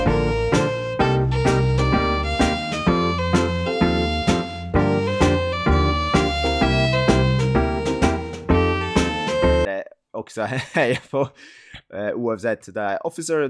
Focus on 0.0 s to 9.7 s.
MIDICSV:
0, 0, Header, 1, 6, 480
1, 0, Start_track
1, 0, Tempo, 468019
1, 1028, Time_signature, 4, 2, 24, 8
1, 9898, End_track
2, 0, Start_track
2, 0, Title_t, "Fiddle"
2, 0, Program_c, 0, 110
2, 81, Note_on_c, 0, 70, 96
2, 564, Note_on_c, 0, 72, 88
2, 579, Note_off_c, 0, 70, 0
2, 953, Note_off_c, 0, 72, 0
2, 1029, Note_on_c, 0, 69, 98
2, 1170, Note_off_c, 0, 69, 0
2, 1349, Note_on_c, 0, 70, 90
2, 1824, Note_on_c, 0, 74, 93
2, 1840, Note_off_c, 0, 70, 0
2, 2296, Note_off_c, 0, 74, 0
2, 2302, Note_on_c, 0, 77, 92
2, 2794, Note_on_c, 0, 75, 89
2, 2809, Note_off_c, 0, 77, 0
2, 2956, Note_on_c, 0, 74, 97
2, 2971, Note_off_c, 0, 75, 0
2, 3265, Note_on_c, 0, 72, 85
2, 3280, Note_off_c, 0, 74, 0
2, 3752, Note_on_c, 0, 77, 84
2, 3768, Note_off_c, 0, 72, 0
2, 4705, Note_off_c, 0, 77, 0
2, 4896, Note_on_c, 0, 70, 89
2, 5199, Note_on_c, 0, 72, 93
2, 5215, Note_off_c, 0, 70, 0
2, 5664, Note_on_c, 0, 74, 90
2, 5680, Note_off_c, 0, 72, 0
2, 5827, Note_off_c, 0, 74, 0
2, 5845, Note_on_c, 0, 74, 95
2, 6313, Note_on_c, 0, 77, 105
2, 6328, Note_off_c, 0, 74, 0
2, 6797, Note_on_c, 0, 76, 109
2, 6813, Note_off_c, 0, 77, 0
2, 7102, Note_on_c, 0, 72, 97
2, 7117, Note_off_c, 0, 76, 0
2, 7585, Note_on_c, 0, 70, 84
2, 7600, Note_off_c, 0, 72, 0
2, 8544, Note_off_c, 0, 70, 0
2, 8733, Note_on_c, 0, 67, 92
2, 9040, Note_on_c, 0, 69, 96
2, 9056, Note_off_c, 0, 67, 0
2, 9518, Note_on_c, 0, 72, 101
2, 9533, Note_off_c, 0, 69, 0
2, 9898, Note_off_c, 0, 72, 0
2, 9898, End_track
3, 0, Start_track
3, 0, Title_t, "Honky-tonk piano"
3, 0, Program_c, 1, 3
3, 0, Note_on_c, 1, 58, 72
3, 0, Note_on_c, 1, 62, 64
3, 0, Note_on_c, 1, 65, 60
3, 0, Note_on_c, 1, 70, 77
3, 510, Note_off_c, 1, 58, 0
3, 512, Note_off_c, 1, 62, 0
3, 513, Note_off_c, 1, 65, 0
3, 513, Note_off_c, 1, 70, 0
3, 1825, Note_on_c, 1, 60, 61
3, 1829, Note_on_c, 1, 63, 63
3, 1830, Note_on_c, 1, 67, 64
3, 1832, Note_on_c, 1, 70, 74
3, 2435, Note_off_c, 1, 60, 0
3, 2437, Note_off_c, 1, 63, 0
3, 2438, Note_off_c, 1, 67, 0
3, 2439, Note_off_c, 1, 70, 0
3, 3748, Note_on_c, 1, 60, 63
3, 3755, Note_on_c, 1, 65, 53
3, 3756, Note_on_c, 1, 67, 58
3, 3759, Note_on_c, 1, 69, 74
3, 4356, Note_off_c, 1, 60, 0
3, 4359, Note_off_c, 1, 65, 0
3, 4360, Note_off_c, 1, 67, 0
3, 4361, Note_off_c, 1, 69, 0
3, 4856, Note_on_c, 1, 62, 60
3, 4856, Note_on_c, 1, 70, 71
3, 4857, Note_on_c, 1, 67, 55
3, 4859, Note_on_c, 1, 65, 58
3, 5143, Note_off_c, 1, 62, 0
3, 5143, Note_off_c, 1, 67, 0
3, 5143, Note_off_c, 1, 70, 0
3, 5144, Note_off_c, 1, 65, 0
3, 6599, Note_on_c, 1, 60, 77
3, 6601, Note_on_c, 1, 67, 71
3, 6602, Note_on_c, 1, 64, 67
3, 6603, Note_on_c, 1, 70, 88
3, 6758, Note_off_c, 1, 60, 0
3, 6759, Note_off_c, 1, 67, 0
3, 6760, Note_off_c, 1, 64, 0
3, 6760, Note_off_c, 1, 70, 0
3, 8063, Note_on_c, 1, 67, 63
3, 8064, Note_on_c, 1, 64, 68
3, 8065, Note_on_c, 1, 60, 77
3, 8070, Note_on_c, 1, 70, 78
3, 8211, Note_off_c, 1, 67, 0
3, 8212, Note_off_c, 1, 60, 0
3, 8212, Note_off_c, 1, 64, 0
3, 8215, Note_off_c, 1, 70, 0
3, 8709, Note_on_c, 1, 65, 57
3, 8710, Note_on_c, 1, 60, 61
3, 8710, Note_on_c, 1, 63, 56
3, 8713, Note_on_c, 1, 69, 69
3, 9441, Note_off_c, 1, 60, 0
3, 9441, Note_off_c, 1, 65, 0
3, 9442, Note_off_c, 1, 63, 0
3, 9443, Note_off_c, 1, 69, 0
3, 9898, End_track
4, 0, Start_track
4, 0, Title_t, "Hollow-body jazz guitar"
4, 0, Program_c, 2, 26
4, 61, Note_on_c, 2, 50, 52
4, 70, Note_on_c, 2, 53, 52
4, 72, Note_on_c, 2, 58, 59
4, 76, Note_on_c, 2, 62, 60
4, 76, Note_on_c, 2, 69, 62
4, 292, Note_off_c, 2, 50, 0
4, 297, Note_off_c, 2, 53, 0
4, 298, Note_off_c, 2, 58, 0
4, 300, Note_off_c, 2, 62, 0
4, 300, Note_off_c, 2, 69, 0
4, 536, Note_on_c, 2, 50, 75
4, 539, Note_on_c, 2, 53, 78
4, 543, Note_on_c, 2, 58, 71
4, 547, Note_on_c, 2, 62, 70
4, 550, Note_on_c, 2, 69, 78
4, 663, Note_off_c, 2, 50, 0
4, 664, Note_off_c, 2, 53, 0
4, 666, Note_off_c, 2, 58, 0
4, 668, Note_off_c, 2, 62, 0
4, 670, Note_off_c, 2, 69, 0
4, 1018, Note_on_c, 2, 48, 59
4, 1021, Note_on_c, 2, 55, 64
4, 1025, Note_on_c, 2, 63, 68
4, 1026, Note_on_c, 2, 58, 66
4, 1029, Note_on_c, 2, 67, 70
4, 1250, Note_off_c, 2, 48, 0
4, 1252, Note_off_c, 2, 55, 0
4, 1254, Note_off_c, 2, 63, 0
4, 1255, Note_off_c, 2, 58, 0
4, 1256, Note_off_c, 2, 67, 0
4, 1487, Note_on_c, 2, 48, 78
4, 1495, Note_on_c, 2, 55, 81
4, 1498, Note_on_c, 2, 58, 82
4, 1502, Note_on_c, 2, 63, 79
4, 1503, Note_on_c, 2, 67, 85
4, 1617, Note_off_c, 2, 48, 0
4, 1621, Note_off_c, 2, 55, 0
4, 1623, Note_off_c, 2, 58, 0
4, 1625, Note_off_c, 2, 63, 0
4, 1625, Note_off_c, 2, 67, 0
4, 1975, Note_on_c, 2, 48, 56
4, 1975, Note_on_c, 2, 55, 51
4, 1986, Note_on_c, 2, 58, 58
4, 1987, Note_on_c, 2, 67, 60
4, 1988, Note_on_c, 2, 63, 57
4, 2208, Note_off_c, 2, 48, 0
4, 2208, Note_off_c, 2, 55, 0
4, 2214, Note_off_c, 2, 58, 0
4, 2214, Note_off_c, 2, 67, 0
4, 2215, Note_off_c, 2, 63, 0
4, 2456, Note_on_c, 2, 48, 74
4, 2464, Note_on_c, 2, 63, 76
4, 2465, Note_on_c, 2, 55, 71
4, 2467, Note_on_c, 2, 58, 75
4, 2471, Note_on_c, 2, 67, 82
4, 2581, Note_off_c, 2, 48, 0
4, 2586, Note_off_c, 2, 55, 0
4, 2586, Note_off_c, 2, 63, 0
4, 2587, Note_off_c, 2, 58, 0
4, 2589, Note_off_c, 2, 67, 0
4, 2939, Note_on_c, 2, 53, 62
4, 2940, Note_on_c, 2, 55, 63
4, 2946, Note_on_c, 2, 60, 56
4, 2950, Note_on_c, 2, 65, 71
4, 2952, Note_on_c, 2, 69, 65
4, 3170, Note_off_c, 2, 53, 0
4, 3171, Note_off_c, 2, 55, 0
4, 3173, Note_off_c, 2, 60, 0
4, 3175, Note_off_c, 2, 65, 0
4, 3176, Note_off_c, 2, 69, 0
4, 3417, Note_on_c, 2, 53, 78
4, 3424, Note_on_c, 2, 55, 71
4, 3425, Note_on_c, 2, 65, 74
4, 3428, Note_on_c, 2, 60, 83
4, 3432, Note_on_c, 2, 69, 81
4, 3541, Note_off_c, 2, 53, 0
4, 3545, Note_off_c, 2, 55, 0
4, 3546, Note_off_c, 2, 65, 0
4, 3547, Note_off_c, 2, 60, 0
4, 3549, Note_off_c, 2, 69, 0
4, 3908, Note_on_c, 2, 53, 57
4, 3908, Note_on_c, 2, 55, 57
4, 3914, Note_on_c, 2, 60, 62
4, 3916, Note_on_c, 2, 65, 61
4, 3919, Note_on_c, 2, 69, 65
4, 4134, Note_off_c, 2, 53, 0
4, 4134, Note_off_c, 2, 55, 0
4, 4137, Note_off_c, 2, 60, 0
4, 4138, Note_off_c, 2, 65, 0
4, 4139, Note_off_c, 2, 69, 0
4, 4390, Note_on_c, 2, 53, 76
4, 4398, Note_on_c, 2, 65, 78
4, 4401, Note_on_c, 2, 55, 73
4, 4401, Note_on_c, 2, 60, 81
4, 4403, Note_on_c, 2, 69, 73
4, 4508, Note_off_c, 2, 53, 0
4, 4512, Note_off_c, 2, 65, 0
4, 4513, Note_off_c, 2, 55, 0
4, 4513, Note_off_c, 2, 60, 0
4, 4514, Note_off_c, 2, 69, 0
4, 4871, Note_on_c, 2, 50, 59
4, 4876, Note_on_c, 2, 58, 62
4, 4877, Note_on_c, 2, 53, 60
4, 4883, Note_on_c, 2, 67, 67
4, 4884, Note_on_c, 2, 62, 67
4, 5095, Note_off_c, 2, 50, 0
4, 5098, Note_off_c, 2, 53, 0
4, 5098, Note_off_c, 2, 58, 0
4, 5101, Note_off_c, 2, 67, 0
4, 5102, Note_off_c, 2, 62, 0
4, 5338, Note_on_c, 2, 50, 73
4, 5343, Note_on_c, 2, 53, 78
4, 5349, Note_on_c, 2, 58, 73
4, 5352, Note_on_c, 2, 62, 81
4, 5352, Note_on_c, 2, 67, 77
4, 5462, Note_off_c, 2, 50, 0
4, 5464, Note_off_c, 2, 53, 0
4, 5467, Note_off_c, 2, 58, 0
4, 5469, Note_off_c, 2, 62, 0
4, 5469, Note_off_c, 2, 67, 0
4, 5807, Note_on_c, 2, 50, 62
4, 5807, Note_on_c, 2, 53, 55
4, 5810, Note_on_c, 2, 58, 57
4, 5816, Note_on_c, 2, 62, 64
4, 5821, Note_on_c, 2, 67, 59
4, 6043, Note_off_c, 2, 50, 0
4, 6043, Note_off_c, 2, 53, 0
4, 6045, Note_off_c, 2, 58, 0
4, 6048, Note_off_c, 2, 62, 0
4, 6051, Note_off_c, 2, 67, 0
4, 6293, Note_on_c, 2, 50, 70
4, 6296, Note_on_c, 2, 53, 74
4, 6297, Note_on_c, 2, 58, 80
4, 6300, Note_on_c, 2, 62, 70
4, 6307, Note_on_c, 2, 67, 79
4, 6420, Note_off_c, 2, 50, 0
4, 6421, Note_off_c, 2, 53, 0
4, 6422, Note_off_c, 2, 58, 0
4, 6423, Note_off_c, 2, 62, 0
4, 6427, Note_off_c, 2, 67, 0
4, 6780, Note_on_c, 2, 48, 59
4, 6783, Note_on_c, 2, 55, 64
4, 6789, Note_on_c, 2, 64, 60
4, 6790, Note_on_c, 2, 58, 68
4, 6792, Note_on_c, 2, 67, 68
4, 7010, Note_off_c, 2, 48, 0
4, 7012, Note_off_c, 2, 55, 0
4, 7015, Note_off_c, 2, 64, 0
4, 7016, Note_off_c, 2, 58, 0
4, 7016, Note_off_c, 2, 67, 0
4, 7260, Note_on_c, 2, 48, 76
4, 7263, Note_on_c, 2, 55, 75
4, 7266, Note_on_c, 2, 58, 80
4, 7266, Note_on_c, 2, 64, 87
4, 7276, Note_on_c, 2, 67, 85
4, 7383, Note_off_c, 2, 48, 0
4, 7385, Note_off_c, 2, 55, 0
4, 7386, Note_off_c, 2, 58, 0
4, 7386, Note_off_c, 2, 64, 0
4, 7391, Note_off_c, 2, 67, 0
4, 7743, Note_on_c, 2, 48, 53
4, 7743, Note_on_c, 2, 55, 53
4, 7745, Note_on_c, 2, 58, 58
4, 7749, Note_on_c, 2, 64, 59
4, 7754, Note_on_c, 2, 67, 60
4, 7972, Note_off_c, 2, 48, 0
4, 7972, Note_off_c, 2, 55, 0
4, 7973, Note_off_c, 2, 58, 0
4, 7976, Note_off_c, 2, 64, 0
4, 7978, Note_off_c, 2, 67, 0
4, 8231, Note_on_c, 2, 48, 75
4, 8236, Note_on_c, 2, 55, 65
4, 8237, Note_on_c, 2, 58, 72
4, 8243, Note_on_c, 2, 64, 76
4, 8248, Note_on_c, 2, 67, 85
4, 8350, Note_off_c, 2, 48, 0
4, 8352, Note_off_c, 2, 55, 0
4, 8353, Note_off_c, 2, 58, 0
4, 8355, Note_off_c, 2, 64, 0
4, 8358, Note_off_c, 2, 67, 0
4, 8707, Note_on_c, 2, 53, 62
4, 8715, Note_on_c, 2, 60, 67
4, 8719, Note_on_c, 2, 63, 66
4, 8725, Note_on_c, 2, 69, 73
4, 8935, Note_off_c, 2, 53, 0
4, 8939, Note_off_c, 2, 60, 0
4, 8941, Note_off_c, 2, 63, 0
4, 8944, Note_off_c, 2, 69, 0
4, 9185, Note_on_c, 2, 53, 66
4, 9193, Note_on_c, 2, 60, 78
4, 9195, Note_on_c, 2, 63, 77
4, 9195, Note_on_c, 2, 69, 89
4, 9308, Note_off_c, 2, 53, 0
4, 9312, Note_off_c, 2, 60, 0
4, 9313, Note_off_c, 2, 63, 0
4, 9313, Note_off_c, 2, 69, 0
4, 9666, Note_on_c, 2, 53, 52
4, 9676, Note_on_c, 2, 60, 53
4, 9678, Note_on_c, 2, 69, 65
4, 9679, Note_on_c, 2, 63, 54
4, 9896, Note_off_c, 2, 53, 0
4, 9898, Note_off_c, 2, 60, 0
4, 9898, Note_off_c, 2, 63, 0
4, 9898, Note_off_c, 2, 69, 0
4, 9898, End_track
5, 0, Start_track
5, 0, Title_t, "Upright bass"
5, 0, Program_c, 3, 32
5, 57, Note_on_c, 3, 33, 84
5, 470, Note_off_c, 3, 33, 0
5, 547, Note_on_c, 3, 34, 82
5, 955, Note_off_c, 3, 34, 0
5, 1025, Note_on_c, 3, 36, 86
5, 1410, Note_off_c, 3, 36, 0
5, 1508, Note_on_c, 3, 36, 84
5, 1916, Note_off_c, 3, 36, 0
5, 1984, Note_on_c, 3, 38, 83
5, 2393, Note_off_c, 3, 38, 0
5, 2464, Note_on_c, 3, 39, 87
5, 2873, Note_off_c, 3, 39, 0
5, 2943, Note_on_c, 3, 41, 93
5, 3711, Note_off_c, 3, 41, 0
5, 3907, Note_on_c, 3, 39, 89
5, 4314, Note_off_c, 3, 39, 0
5, 4380, Note_on_c, 3, 41, 78
5, 4790, Note_off_c, 3, 41, 0
5, 4859, Note_on_c, 3, 43, 85
5, 5245, Note_off_c, 3, 43, 0
5, 5339, Note_on_c, 3, 41, 81
5, 5750, Note_off_c, 3, 41, 0
5, 5826, Note_on_c, 3, 39, 83
5, 6234, Note_off_c, 3, 39, 0
5, 6304, Note_on_c, 3, 38, 79
5, 6713, Note_off_c, 3, 38, 0
5, 6781, Note_on_c, 3, 36, 90
5, 7167, Note_off_c, 3, 36, 0
5, 7267, Note_on_c, 3, 36, 90
5, 7675, Note_off_c, 3, 36, 0
5, 7738, Note_on_c, 3, 38, 84
5, 8150, Note_off_c, 3, 38, 0
5, 8221, Note_on_c, 3, 40, 86
5, 8632, Note_off_c, 3, 40, 0
5, 8713, Note_on_c, 3, 41, 86
5, 9095, Note_off_c, 3, 41, 0
5, 9185, Note_on_c, 3, 39, 80
5, 9595, Note_off_c, 3, 39, 0
5, 9671, Note_on_c, 3, 38, 85
5, 9898, Note_off_c, 3, 38, 0
5, 9898, End_track
6, 0, Start_track
6, 0, Title_t, "Drums"
6, 71, Note_on_c, 9, 25, 38
6, 548, Note_on_c, 9, 38, 66
6, 548, Note_on_c, 9, 44, 53
6, 651, Note_off_c, 9, 38, 0
6, 651, Note_off_c, 9, 44, 0
6, 1025, Note_off_c, 9, 25, 0
6, 1025, Note_on_c, 9, 25, 50
6, 1504, Note_on_c, 9, 38, 66
6, 1504, Note_on_c, 9, 44, 64
6, 1606, Note_off_c, 9, 38, 0
6, 1606, Note_off_c, 9, 44, 0
6, 1821, Note_on_c, 9, 38, 40
6, 1924, Note_off_c, 9, 38, 0
6, 1988, Note_off_c, 9, 25, 0
6, 1988, Note_on_c, 9, 25, 43
6, 2469, Note_on_c, 9, 38, 67
6, 2469, Note_on_c, 9, 44, 55
6, 2571, Note_off_c, 9, 38, 0
6, 2571, Note_off_c, 9, 44, 0
6, 2784, Note_on_c, 9, 38, 42
6, 2887, Note_off_c, 9, 38, 0
6, 2951, Note_off_c, 9, 25, 0
6, 2951, Note_on_c, 9, 25, 47
6, 3430, Note_on_c, 9, 38, 69
6, 3430, Note_on_c, 9, 44, 57
6, 3532, Note_off_c, 9, 38, 0
6, 3532, Note_off_c, 9, 44, 0
6, 3906, Note_off_c, 9, 25, 0
6, 3906, Note_on_c, 9, 25, 50
6, 4381, Note_on_c, 9, 38, 69
6, 4381, Note_on_c, 9, 44, 58
6, 4483, Note_off_c, 9, 38, 0
6, 4483, Note_off_c, 9, 44, 0
6, 4857, Note_off_c, 9, 25, 0
6, 4857, Note_on_c, 9, 25, 49
6, 5341, Note_on_c, 9, 38, 66
6, 5341, Note_on_c, 9, 44, 51
6, 5444, Note_off_c, 9, 38, 0
6, 5444, Note_off_c, 9, 44, 0
6, 5817, Note_off_c, 9, 25, 0
6, 5817, Note_on_c, 9, 25, 46
6, 6303, Note_on_c, 9, 38, 64
6, 6303, Note_on_c, 9, 44, 51
6, 6405, Note_off_c, 9, 38, 0
6, 6405, Note_off_c, 9, 44, 0
6, 6617, Note_on_c, 9, 38, 38
6, 6719, Note_off_c, 9, 38, 0
6, 6786, Note_off_c, 9, 25, 0
6, 6786, Note_on_c, 9, 25, 45
6, 7264, Note_on_c, 9, 38, 72
6, 7264, Note_on_c, 9, 44, 52
6, 7367, Note_off_c, 9, 38, 0
6, 7367, Note_off_c, 9, 44, 0
6, 7576, Note_on_c, 9, 38, 38
6, 7679, Note_off_c, 9, 38, 0
6, 7743, Note_off_c, 9, 25, 0
6, 7743, Note_on_c, 9, 25, 49
6, 8055, Note_on_c, 9, 38, 45
6, 8158, Note_off_c, 9, 38, 0
6, 8223, Note_on_c, 9, 38, 67
6, 8223, Note_on_c, 9, 44, 53
6, 8326, Note_off_c, 9, 38, 0
6, 8326, Note_off_c, 9, 44, 0
6, 8543, Note_on_c, 9, 38, 36
6, 8645, Note_off_c, 9, 38, 0
6, 8706, Note_off_c, 9, 25, 0
6, 8706, Note_on_c, 9, 25, 41
6, 9192, Note_on_c, 9, 38, 69
6, 9192, Note_on_c, 9, 44, 57
6, 9295, Note_off_c, 9, 38, 0
6, 9295, Note_off_c, 9, 44, 0
6, 9505, Note_on_c, 9, 38, 37
6, 9608, Note_off_c, 9, 38, 0
6, 9673, Note_off_c, 9, 25, 0
6, 9673, Note_on_c, 9, 25, 49
6, 9898, Note_off_c, 9, 25, 0
6, 9898, End_track
0, 0, End_of_file